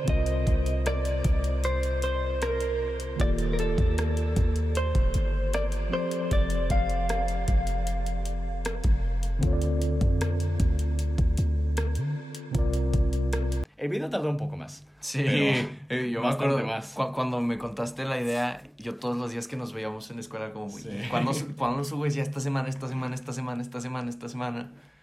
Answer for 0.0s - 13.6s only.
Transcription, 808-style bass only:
0, 0, Header, 1, 2, 480
1, 0, Start_track
1, 0, Tempo, 779221
1, 48, Time_signature, 4, 2, 24, 8
1, 8401, End_track
2, 0, Start_track
2, 0, Title_t, "808-style bass"
2, 0, Program_c, 0, 38
2, 49, Note_on_c, 0, 36, 102
2, 279, Note_off_c, 0, 36, 0
2, 290, Note_on_c, 0, 36, 103
2, 750, Note_off_c, 0, 36, 0
2, 768, Note_on_c, 0, 36, 97
2, 1944, Note_off_c, 0, 36, 0
2, 1970, Note_on_c, 0, 27, 107
2, 2315, Note_off_c, 0, 27, 0
2, 2330, Note_on_c, 0, 39, 103
2, 2674, Note_off_c, 0, 39, 0
2, 2689, Note_on_c, 0, 39, 94
2, 3034, Note_off_c, 0, 39, 0
2, 3050, Note_on_c, 0, 27, 97
2, 3164, Note_off_c, 0, 27, 0
2, 3173, Note_on_c, 0, 31, 99
2, 3631, Note_off_c, 0, 31, 0
2, 3890, Note_on_c, 0, 29, 110
2, 4119, Note_off_c, 0, 29, 0
2, 4129, Note_on_c, 0, 29, 105
2, 4589, Note_off_c, 0, 29, 0
2, 4609, Note_on_c, 0, 29, 95
2, 5424, Note_off_c, 0, 29, 0
2, 5449, Note_on_c, 0, 29, 102
2, 5794, Note_off_c, 0, 29, 0
2, 5809, Note_on_c, 0, 38, 102
2, 6154, Note_off_c, 0, 38, 0
2, 6168, Note_on_c, 0, 41, 101
2, 6514, Note_off_c, 0, 41, 0
2, 6528, Note_on_c, 0, 38, 98
2, 6874, Note_off_c, 0, 38, 0
2, 6890, Note_on_c, 0, 38, 101
2, 7004, Note_off_c, 0, 38, 0
2, 7013, Note_on_c, 0, 38, 99
2, 7372, Note_on_c, 0, 50, 99
2, 7382, Note_off_c, 0, 38, 0
2, 7484, Note_off_c, 0, 50, 0
2, 7730, Note_on_c, 0, 36, 110
2, 7959, Note_off_c, 0, 36, 0
2, 7970, Note_on_c, 0, 36, 100
2, 8401, Note_off_c, 0, 36, 0
2, 8401, End_track
0, 0, End_of_file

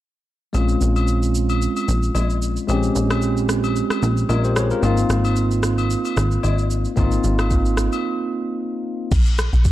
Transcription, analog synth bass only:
0, 0, Header, 1, 2, 480
1, 0, Start_track
1, 0, Tempo, 535714
1, 487, Time_signature, 4, 2, 24, 8
1, 8700, End_track
2, 0, Start_track
2, 0, Title_t, "Analog synth bass"
2, 0, Program_c, 0, 38
2, 487, Note_on_c, 0, 34, 92
2, 680, Note_off_c, 0, 34, 0
2, 728, Note_on_c, 0, 34, 90
2, 1501, Note_off_c, 0, 34, 0
2, 1688, Note_on_c, 0, 34, 96
2, 1881, Note_off_c, 0, 34, 0
2, 1927, Note_on_c, 0, 34, 92
2, 2314, Note_off_c, 0, 34, 0
2, 2407, Note_on_c, 0, 34, 100
2, 2601, Note_off_c, 0, 34, 0
2, 2648, Note_on_c, 0, 34, 93
2, 3421, Note_off_c, 0, 34, 0
2, 3607, Note_on_c, 0, 34, 95
2, 3800, Note_off_c, 0, 34, 0
2, 3847, Note_on_c, 0, 34, 87
2, 4234, Note_off_c, 0, 34, 0
2, 4326, Note_on_c, 0, 32, 99
2, 4520, Note_off_c, 0, 32, 0
2, 4566, Note_on_c, 0, 32, 93
2, 5341, Note_off_c, 0, 32, 0
2, 5526, Note_on_c, 0, 32, 102
2, 5720, Note_off_c, 0, 32, 0
2, 5768, Note_on_c, 0, 32, 85
2, 6154, Note_off_c, 0, 32, 0
2, 6247, Note_on_c, 0, 32, 94
2, 6440, Note_off_c, 0, 32, 0
2, 6489, Note_on_c, 0, 32, 92
2, 7069, Note_off_c, 0, 32, 0
2, 8700, End_track
0, 0, End_of_file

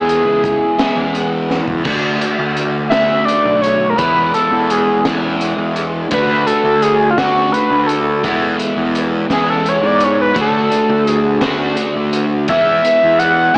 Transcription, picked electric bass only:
0, 0, Header, 1, 2, 480
1, 0, Start_track
1, 0, Tempo, 708383
1, 1260, Time_signature, 6, 3, 24, 8
1, 9198, End_track
2, 0, Start_track
2, 0, Title_t, "Picked electric bass"
2, 0, Program_c, 0, 34
2, 0, Note_on_c, 0, 40, 86
2, 172, Note_off_c, 0, 40, 0
2, 172, Note_on_c, 0, 37, 79
2, 389, Note_off_c, 0, 37, 0
2, 655, Note_on_c, 0, 40, 81
2, 1084, Note_off_c, 0, 40, 0
2, 1137, Note_on_c, 0, 40, 62
2, 1245, Note_off_c, 0, 40, 0
2, 1255, Note_on_c, 0, 38, 87
2, 1471, Note_off_c, 0, 38, 0
2, 1619, Note_on_c, 0, 38, 84
2, 1940, Note_off_c, 0, 38, 0
2, 1978, Note_on_c, 0, 38, 98
2, 2193, Note_off_c, 0, 38, 0
2, 2336, Note_on_c, 0, 35, 84
2, 2700, Note_off_c, 0, 35, 0
2, 2700, Note_on_c, 0, 40, 108
2, 2914, Note_off_c, 0, 40, 0
2, 3056, Note_on_c, 0, 40, 82
2, 3379, Note_off_c, 0, 40, 0
2, 3424, Note_on_c, 0, 40, 90
2, 3744, Note_off_c, 0, 40, 0
2, 3784, Note_on_c, 0, 40, 79
2, 4104, Note_off_c, 0, 40, 0
2, 4141, Note_on_c, 0, 38, 89
2, 4355, Note_off_c, 0, 38, 0
2, 4497, Note_on_c, 0, 38, 75
2, 4820, Note_off_c, 0, 38, 0
2, 4864, Note_on_c, 0, 38, 96
2, 5077, Note_off_c, 0, 38, 0
2, 5221, Note_on_c, 0, 38, 84
2, 5584, Note_off_c, 0, 38, 0
2, 5584, Note_on_c, 0, 40, 102
2, 5797, Note_off_c, 0, 40, 0
2, 5943, Note_on_c, 0, 40, 79
2, 6263, Note_off_c, 0, 40, 0
2, 6301, Note_on_c, 0, 40, 96
2, 6622, Note_off_c, 0, 40, 0
2, 6659, Note_on_c, 0, 44, 78
2, 6981, Note_off_c, 0, 44, 0
2, 7021, Note_on_c, 0, 38, 91
2, 7236, Note_off_c, 0, 38, 0
2, 7379, Note_on_c, 0, 38, 84
2, 7701, Note_off_c, 0, 38, 0
2, 7737, Note_on_c, 0, 38, 109
2, 7953, Note_off_c, 0, 38, 0
2, 8106, Note_on_c, 0, 38, 80
2, 8461, Note_off_c, 0, 38, 0
2, 8461, Note_on_c, 0, 40, 110
2, 8675, Note_off_c, 0, 40, 0
2, 8830, Note_on_c, 0, 40, 78
2, 9147, Note_off_c, 0, 40, 0
2, 9198, End_track
0, 0, End_of_file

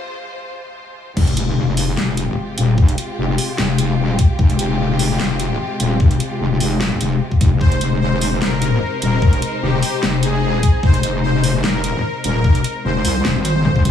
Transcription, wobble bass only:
0, 0, Header, 1, 2, 480
1, 0, Start_track
1, 0, Key_signature, -4, "minor"
1, 0, Tempo, 402685
1, 1392, Time_signature, 4, 2, 24, 8
1, 16577, End_track
2, 0, Start_track
2, 0, Title_t, "Wobble bass"
2, 0, Program_c, 0, 39
2, 1392, Note_on_c, 0, 29, 96
2, 1614, Note_off_c, 0, 29, 0
2, 1631, Note_on_c, 0, 29, 101
2, 2334, Note_off_c, 0, 29, 0
2, 2352, Note_on_c, 0, 29, 96
2, 2814, Note_off_c, 0, 29, 0
2, 3072, Note_on_c, 0, 27, 96
2, 3294, Note_off_c, 0, 27, 0
2, 3312, Note_on_c, 0, 29, 96
2, 3534, Note_off_c, 0, 29, 0
2, 3792, Note_on_c, 0, 29, 97
2, 4014, Note_off_c, 0, 29, 0
2, 4272, Note_on_c, 0, 29, 99
2, 4773, Note_off_c, 0, 29, 0
2, 4773, Note_on_c, 0, 28, 99
2, 4974, Note_off_c, 0, 28, 0
2, 5232, Note_on_c, 0, 29, 99
2, 5454, Note_off_c, 0, 29, 0
2, 5472, Note_on_c, 0, 29, 102
2, 6174, Note_off_c, 0, 29, 0
2, 6192, Note_on_c, 0, 29, 99
2, 6654, Note_off_c, 0, 29, 0
2, 6912, Note_on_c, 0, 27, 98
2, 7134, Note_off_c, 0, 27, 0
2, 7152, Note_on_c, 0, 29, 95
2, 7374, Note_off_c, 0, 29, 0
2, 7632, Note_on_c, 0, 29, 100
2, 7854, Note_off_c, 0, 29, 0
2, 7872, Note_on_c, 0, 29, 96
2, 8334, Note_off_c, 0, 29, 0
2, 8352, Note_on_c, 0, 29, 101
2, 8574, Note_off_c, 0, 29, 0
2, 8832, Note_on_c, 0, 29, 99
2, 9054, Note_off_c, 0, 29, 0
2, 9072, Note_on_c, 0, 29, 93
2, 9294, Note_off_c, 0, 29, 0
2, 9312, Note_on_c, 0, 29, 100
2, 10014, Note_off_c, 0, 29, 0
2, 10031, Note_on_c, 0, 29, 98
2, 10494, Note_off_c, 0, 29, 0
2, 10752, Note_on_c, 0, 27, 99
2, 10974, Note_off_c, 0, 27, 0
2, 10992, Note_on_c, 0, 29, 96
2, 11214, Note_off_c, 0, 29, 0
2, 11471, Note_on_c, 0, 29, 100
2, 11694, Note_off_c, 0, 29, 0
2, 11952, Note_on_c, 0, 29, 99
2, 12452, Note_off_c, 0, 29, 0
2, 12452, Note_on_c, 0, 28, 99
2, 12654, Note_off_c, 0, 28, 0
2, 12912, Note_on_c, 0, 29, 98
2, 13134, Note_off_c, 0, 29, 0
2, 13152, Note_on_c, 0, 29, 100
2, 13854, Note_off_c, 0, 29, 0
2, 13872, Note_on_c, 0, 29, 97
2, 14334, Note_off_c, 0, 29, 0
2, 14592, Note_on_c, 0, 27, 100
2, 14814, Note_off_c, 0, 27, 0
2, 14831, Note_on_c, 0, 29, 97
2, 15054, Note_off_c, 0, 29, 0
2, 15312, Note_on_c, 0, 29, 96
2, 15534, Note_off_c, 0, 29, 0
2, 15552, Note_on_c, 0, 36, 103
2, 15774, Note_off_c, 0, 36, 0
2, 15792, Note_on_c, 0, 29, 98
2, 15899, Note_off_c, 0, 29, 0
2, 15919, Note_on_c, 0, 32, 99
2, 16379, Note_off_c, 0, 32, 0
2, 16399, Note_on_c, 0, 29, 98
2, 16577, Note_off_c, 0, 29, 0
2, 16577, End_track
0, 0, End_of_file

